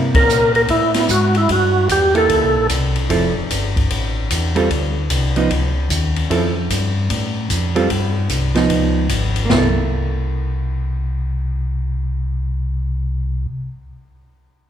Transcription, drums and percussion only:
0.15 kick medium
0.15 ride medium
0.29 hi-hat pedal medium
0.55 ride soft
0.68 kick soft
0.68 ride medium
0.94 snare soft
0.94 ride medium
1.08 kick soft
1.08 hi-hat pedal medium
1.35 ride soft
1.49 kick soft
1.49 ride medium
1.89 kick soft
1.89 hi-hat pedal soft
1.89 ride medium
2.15 ride soft
2.29 kick soft
2.29 ride medium
2.69 kick soft
2.69 hi-hat pedal medium
2.69 ride medium
2.96 ride soft
3.10 kick soft
3.10 ride medium
3.50 kick soft
3.50 hi-hat pedal medium
3.50 ride medium
3.76 kick soft
3.76 ride soft
3.90 kick soft
3.90 ride medium
4.30 kick soft
4.30 hi-hat pedal soft
4.30 ride medium
4.56 ride soft
4.71 kick soft
4.71 ride medium
5.10 kick soft
5.10 hi-hat pedal soft
5.10 ride medium
5.36 ride soft
5.50 kick soft
5.50 ride medium
5.90 kick soft
5.90 hi-hat pedal medium
5.90 ride medium
6.16 ride soft
6.31 kick soft
6.31 ride medium
6.70 kick soft
6.70 hi-hat pedal soft
6.70 ride medium
7.10 kick soft
7.10 ride medium
7.50 kick soft
7.50 hi-hat pedal medium
7.50 ride medium
7.76 ride soft
7.90 kick soft
7.90 ride medium
8.29 kick soft
8.29 hi-hat pedal soft
8.29 ride medium
8.55 snare soft
8.55 ride soft
8.70 kick soft
8.70 ride medium
9.09 kick soft
9.09 hi-hat pedal soft
9.09 ride medium
9.36 ride soft
9.50 snare medium
9.50 floor tom medium

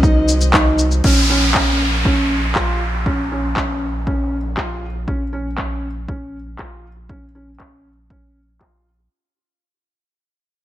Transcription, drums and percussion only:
0.03 kick loud
0.03 shaker soft
0.28 shaker medium
0.41 shaker soft
0.54 kick loud
0.54 clap medium
0.54 shaker soft
0.79 shaker medium
0.91 shaker soft
1.04 kick medium
1.04 crash medium
1.54 kick loud
1.54 clap medium
2.05 kick medium
2.55 kick medium
2.55 clap medium
3.06 kick medium
3.57 kick loud
3.57 clap medium
4.07 kick medium
4.57 kick loud
4.57 clap medium
5.08 kick medium
5.58 kick loud
5.58 clap medium
6.09 kick loud
6.59 kick medium
6.59 clap medium
7.09 kick medium
7.60 kick medium
7.60 clap medium
8.10 kick medium
8.61 kick medium
8.61 clap medium

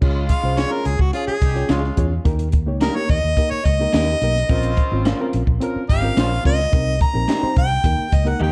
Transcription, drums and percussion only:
0.02 kick loud
0.02 crash medium
0.29 kick medium
0.29 closed hi-hat medium
0.57 snare medium
0.57 closed hi-hat medium
0.85 closed hi-hat medium
0.99 kick medium
1.13 closed hi-hat medium
1.42 kick medium
1.42 closed hi-hat medium
1.56 closed hi-hat soft
1.69 snare loud
1.69 closed hi-hat medium
1.84 snare soft
1.97 kick medium
1.97 closed hi-hat medium
2.25 kick loud
2.25 closed hi-hat medium
2.39 closed hi-hat medium
2.52 kick medium
2.52 closed hi-hat medium
2.81 snare loud
2.81 closed hi-hat medium
3.09 kick medium
3.09 closed hi-hat medium
3.37 kick medium
3.37 closed hi-hat medium
3.65 kick medium
3.65 closed hi-hat medium
3.93 snare loud
3.93 closed hi-hat medium
4.09 snare soft
4.22 closed hi-hat medium
4.36 snare soft
4.49 kick loud
4.49 closed hi-hat medium
4.63 closed hi-hat medium
4.77 kick medium
4.77 closed hi-hat medium
5.05 snare loud
5.05 closed hi-hat medium
5.33 closed hi-hat medium
5.47 kick medium
5.61 closed hi-hat medium
5.89 kick medium
5.89 closed hi-hat medium
6.17 snare loud
6.17 closed hi-hat loud
6.33 snare soft
6.45 kick medium
6.45 closed hi-hat medium
6.60 snare soft
6.73 kick loud
6.73 closed hi-hat medium
7.00 kick medium
7.00 closed hi-hat medium
7.29 snare loud
7.29 closed hi-hat medium
7.56 kick loud
7.56 closed hi-hat medium
7.84 kick medium
7.84 closed hi-hat medium
8.12 kick medium
8.12 closed hi-hat medium
8.27 closed hi-hat soft

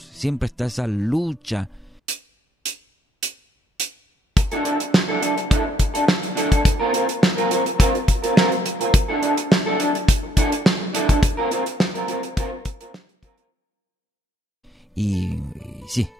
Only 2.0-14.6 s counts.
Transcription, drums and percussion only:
2.08 closed hi-hat medium
2.66 closed hi-hat medium
3.23 closed hi-hat medium
3.80 closed hi-hat medium
4.37 kick loud
4.37 closed hi-hat medium
4.51 closed hi-hat soft
4.65 closed hi-hat medium
4.80 closed hi-hat medium
4.94 snare loud
5.23 closed hi-hat medium
5.38 closed hi-hat soft
5.51 kick loud
5.51 closed hi-hat medium
5.79 kick medium
5.79 closed hi-hat medium
5.95 closed hi-hat medium
6.08 snare loud
6.23 closed hi-hat soft
6.37 closed hi-hat medium
6.52 kick medium
6.52 closed hi-hat medium
6.65 kick loud
6.65 closed hi-hat medium
6.94 closed hi-hat medium
7.09 closed hi-hat medium
7.23 snare loud
7.38 closed hi-hat soft
7.51 closed hi-hat medium
7.66 closed hi-hat soft
7.80 kick loud
7.80 closed hi-hat medium
7.95 closed hi-hat soft
8.08 kick medium
8.08 closed hi-hat medium
8.24 closed hi-hat soft
8.37 snare loud
8.52 closed hi-hat soft
8.66 closed hi-hat medium
8.81 closed hi-hat medium
8.94 kick loud
8.94 closed hi-hat loud
9.23 closed hi-hat medium
9.37 closed hi-hat medium
9.52 snare loud
9.80 closed hi-hat medium
9.95 closed hi-hat soft
10.08 kick loud
10.08 closed hi-hat medium
10.37 kick medium
10.37 closed hi-hat medium
10.52 closed hi-hat medium
10.66 snare loud
10.95 closed hi-hat medium
11.09 kick medium
11.09 closed hi-hat medium
11.23 kick loud
11.23 closed hi-hat medium
11.51 closed hi-hat medium
11.66 closed hi-hat medium
11.80 snare loud
11.95 closed hi-hat soft
12.08 closed hi-hat medium
12.23 closed hi-hat soft
12.37 kick loud
12.37 closed hi-hat medium
12.65 kick medium
12.65 closed hi-hat medium
12.81 closed hi-hat soft
12.94 snare loud
13.09 closed hi-hat soft
13.23 kick medium
13.23 closed hi-hat medium
13.38 closed hi-hat soft

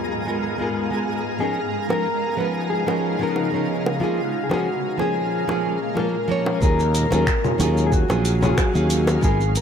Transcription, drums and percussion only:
1.90 high bongo medium
2.88 high bongo medium
3.36 high bongo medium
3.86 high bongo medium
4.51 high bongo medium
4.99 high bongo medium
5.49 high bongo medium
5.97 high bongo medium
6.46 high bongo medium
6.62 kick loud
6.62 shaker soft
6.80 shaker soft
6.95 open hi-hat loud
6.95 shaker medium
7.12 high bongo medium
7.12 shaker soft
7.27 finger snap loud
7.27 kick loud
7.27 shaker soft
7.44 low conga medium
7.44 shaker soft
7.60 open hi-hat medium
7.60 high bongo medium
7.60 shaker medium
7.78 shaker soft
7.92 kick loud
7.92 shaker soft
8.10 high bongo medium
8.10 shaker soft
8.25 open hi-hat medium
8.25 shaker medium
8.43 low conga medium
8.43 shaker soft
8.58 finger snap loud
8.58 kick loud
8.58 high bongo medium
8.58 shaker soft
8.75 shaker soft
8.90 open hi-hat medium
8.90 shaker medium
9.07 high bongo loud
9.07 shaker soft
9.23 kick loud
9.23 shaker soft
9.41 shaker soft
9.56 open hi-hat medium
9.56 shaker medium

